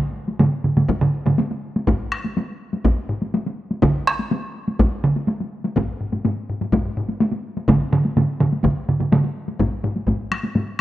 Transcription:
0.28 taiko high
0.39 taiko low-mid, taiko mid, taiko high
0.64 taiko low-mid, taiko mid
0.77 taiko low-mid, taiko mid, taiko high
0.89 taiko, taiko high
1.01 taiko low-mid, taiko mid
1.26 taiko low-mid, taiko mid, taiko high
1.38 taiko high
1.51 taiko high
1.76 taiko high
1.87 taiko, taiko low-mid, taiko high
2.12 taiko rim
2.24 taiko high
2.37 taiko high
2.73 taiko high
2.85 taiko, taiko high
3.09 taiko low-mid
3.22 taiko high
3.34 taiko high
3.46 taiko high
3.71 taiko high
3.82 taiko, taiko mid, taiko high
4.07 taiko rim
4.19 taiko high
4.31 taiko high
4.68 taiko high
4.79 taiko, taiko high
5.04 taiko mid
5.16 taiko high
5.28 taiko high
5.40 taiko high
5.64 taiko high
5.76 taiko, taiko low-mid, taiko high
6.01 taiko low-mid
6.12 taiko low-mid, taiko high
6.25 taiko low-mid, taiko high
6.50 taiko low-mid
6.61 taiko low-mid, taiko high
6.72 taiko, taiko low-mid, taiko high
6.85 taiko low-mid
6.97 taiko low-mid
7.09 taiko high
7.20 taiko high
7.32 taiko high
7.57 taiko high
7.68 taiko, taiko low-mid, taiko mid, taiko high
7.92 taiko low-mid, taiko mid
8.05 taiko high
8.17 taiko low-mid, taiko mid, taiko high
8.40 taiko low-mid, taiko mid
8.52 taiko high
8.64 taiko, taiko low-mid, taiko mid, taiko high
8.89 taiko low-mid, taiko mid
9.00 taiko low-mid, taiko mid, taiko high
9.12 taiko low-mid, taiko mid, taiko high
9.24 taiko high
9.48 taiko high
9.59 taiko, taiko low-mid, taiko high
9.84 taiko low-mid, taiko high
9.96 taiko high
10.07 taiko, taiko low-mid, taiko high
10.31 taiko rim, taiko high
10.43 taiko high
10.55 taiko low-mid, taiko high

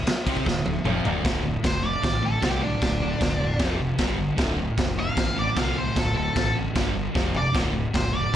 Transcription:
0.07 muted distorted electric guitar stroke, muted fingered electric bass stroke, snare, ride
0.26 C2 C3 C4, kick, ride
0.37 kick
0.46 D1 D2, kick, snare
0.66 D1 D2, high tom
0.84 F1 F2 F3, mid tom
1.05 D1 D2 D3, floor tom
1.24 D1 D2 A2 D3, kick, snare, crash
1.43 D2 A2
1.63 F1 D2 A2 C5, kick, snare, crash
1.82 D2 A2 D5
2.02 A1 D2 A2, kick, snare, crash
2.22 D2 A2 A4
2.41 C2 D2 A2 D3 G4, kick, snare, crash
2.62 D2 A2 D4
2.82 D1 D2 A2, kick, snare, crash
3.02 D2 A2
3.20 E1 D2 A2, kick, snare, crash
3.41 D2 A2
3.59 F1 F2 C3 F3, kick, snare, crash
3.80 F2 C3
3.98 G1 G2 D3 G3, kick, snare, crash
4.18 G2 D3
4.37 D1 D2 A2 D3, kick, snare, crash
4.58 D2 A2
4.77 F1 D2 A2, kick, snare, crash
4.98 D2 A2 F5
5.17 A1 D2 A2, kick, snare, crash
5.37 D2 A2 D5
5.56 C2 D2 A2 D3 F5, kick, snare, crash
5.75 D2 A2 C5
5.95 D1 D2 A2 A4, kick, snare, crash
6.14 D2 A2 A4
6.36 A1 D2 A2, kick, snare, crash
6.56 D2 A2
6.75 G1 G2 D3 G3, kick, snare, crash
6.95 G2 D3
7.15 F1 F2 C3 F3, kick, snare
7.35 F2 C3 D5, floor tom
7.54 D1 D2 A2 D3, kick, snare, crash
7.74 D2 A2
7.93 F1 D2 A2 C5, kick, snare, crash
8.13 D2 A2 D5

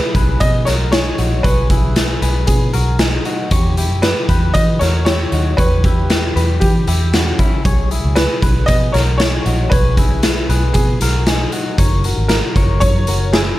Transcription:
Already playing: E4 G#4 B4
0.15 B1 G#4 B4, kick, closed hi-hat
0.40 B2 D#5, kick, closed hi-hat
0.65 B1 F#4 A#4 C#5, snare, closed hi-hat
0.92 D#4 G#4 C#5, snare, closed hi-hat
1.18 A#1 D#4 F#4, closed hi-hat
1.43 B1 G#4 B4 C#5, kick, closed hi-hat
1.70 E4 G#4, kick, closed hi-hat
1.96 snare, closed hi-hat
2.22 B1 G#4 B4, closed hi-hat
2.47 B2 G#4, kick, closed hi-hat
2.73 B1 F#4 A#4, closed hi-hat
2.99 D#4 G#4, snare, closed hi-hat
3.25 D#4 F#4, closed hi-hat
3.51 E2 G4 C#5, kick, closed hi-hat
3.77 E4 G4, closed hi-hat
3.90 F#2
4.02 B4, snare, closed hi-hat
4.29 E2 G4 B4, kick, closed hi-hat
4.54 E3 D#5, kick, closed hi-hat
4.79 E2 F#4 A#4 C#5, snare, closed hi-hat
5.05 E4 G4 C#5, snare, closed hi-hat
5.32 D#2 D#4 F#4, closed hi-hat
5.57 E2 G4 B4 C#5, kick, closed hi-hat
5.84 E4 G4, kick, closed hi-hat
6.10 snare, closed hi-hat
6.36 E2 G4 B4, closed hi-hat
6.60 E3 G4, kick, closed hi-hat
6.87 E2 E4 G4, closed hi-hat
7.13 C#4 F#4, snare, closed hi-hat
7.39 C#4 E4, kick, closed hi-hat
7.65 B1 G#4 C#5, kick, closed hi-hat
7.91 E4 G#4, closed hi-hat
8.04 C#2
8.15 B4, snare, closed hi-hat
8.42 B1 G#4 B4, kick, closed hi-hat
8.66 B2 D#5, kick, closed hi-hat
8.92 B1 F#4 A#4 C#5, snare, closed hi-hat
9.18 D#4 G#4 C#5, snare, closed hi-hat
9.46 A#1 D#4 F#4, closed hi-hat
9.70 B1 G#4 B4 C#5, kick, closed hi-hat
9.97 E4 G#4, kick, closed hi-hat
10.23 snare, closed hi-hat
10.49 B1 G#4 B4, closed hi-hat
10.74 B2 G#4, kick, closed hi-hat
11.01 B1 F#4 A#4, snare, closed hi-hat
11.26 D#4 G#4, snare, closed hi-hat
11.52 D#4 F#4, closed hi-hat
11.78 F#1 A#4 C#5, kick, closed hi-hat
12.04 F#4 A#4, closed hi-hat
12.18 G#1
12.28 A#4, snare, closed hi-hat
12.56 F#1 A#4 C#5, kick, closed hi-hat
12.80 F#2 C#5, kick, closed hi-hat
13.07 F#1 F#4 A#4, closed hi-hat
13.33 E4 G#4, snare, closed hi-hat

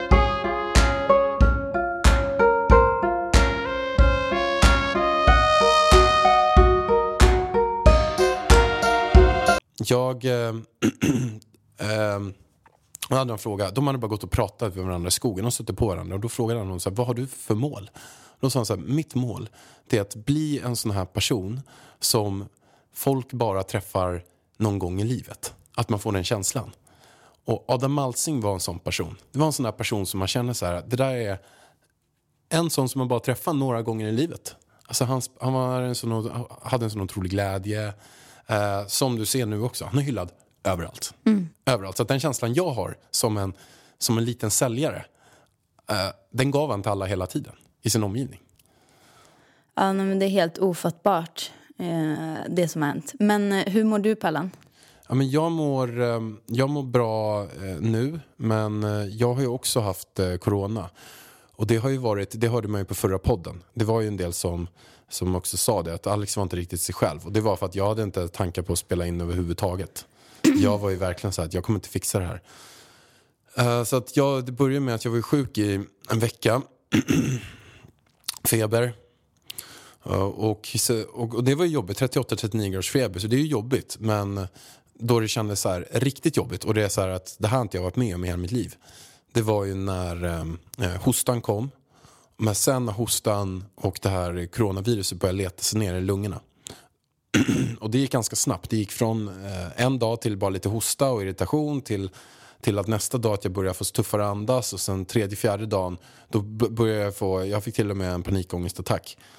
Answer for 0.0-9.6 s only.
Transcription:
Already playing: C#4 F4 C5
0.11 G#4 C#5, kick
0.44 F4 G#4
0.76 C#4, kick, clap
1.09 C#5
1.41 C#4, kick
1.74 F4
2.05 C#4, kick, clap
2.39 A#4
2.70 A#4 C5, kick
3.02 F4
3.34 C#4 A#4, kick, clap
3.66 C5
3.98 C#4 C5, kick
4.31 F4 C#5
4.63 C#4, kick, clap
4.95 F4 D#5
5.27 D#5 F#5, kick
5.60 A#4
5.92 F#4, kick, clap
6.25 F#5
6.57 F#4, kick
6.88 A#4
7.21 F#4, kick, clap
7.54 A#4
7.86 D#4 F#4 D#5 F5, kick, crash
8.18 F#4 C5, tambourine
8.50 A#4, kick, clap
8.82 A#4 F5, tambourine
9.15 F#4 C5, kick
9.46 F5, tambourine

